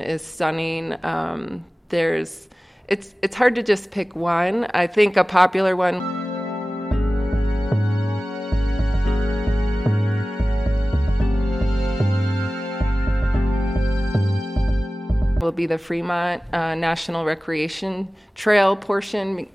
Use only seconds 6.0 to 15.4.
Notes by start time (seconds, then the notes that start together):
Already playing: F3 G3 A3 C4 G4 A4 E5
6.91 G#1 F#3 A#3 C#4 G#4 A#4 F#5
7.33 G#1
7.72 G#2
8.52 G#1
8.79 G#1
8.94 F#1
9.05 G#1 F#3 A#3 C#4 G#4
9.47 G#1
9.86 G#2
10.40 G#1
10.66 G#1
10.93 C#2
11.08 F#1
11.20 G1 F3 A3 C4 G4 A4 F5
11.61 G1
12.00 G2
12.81 G1
13.07 G1
13.22 F#1
13.34 G1 F3 A3 C4 G4 G5
13.76 G1
14.15 G2
14.56 G1
14.68 G1
15.10 G#1
15.22 F#1
15.37 G1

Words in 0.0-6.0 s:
is stunning. Um, there's it's it's hard to just pick one. I think a popular one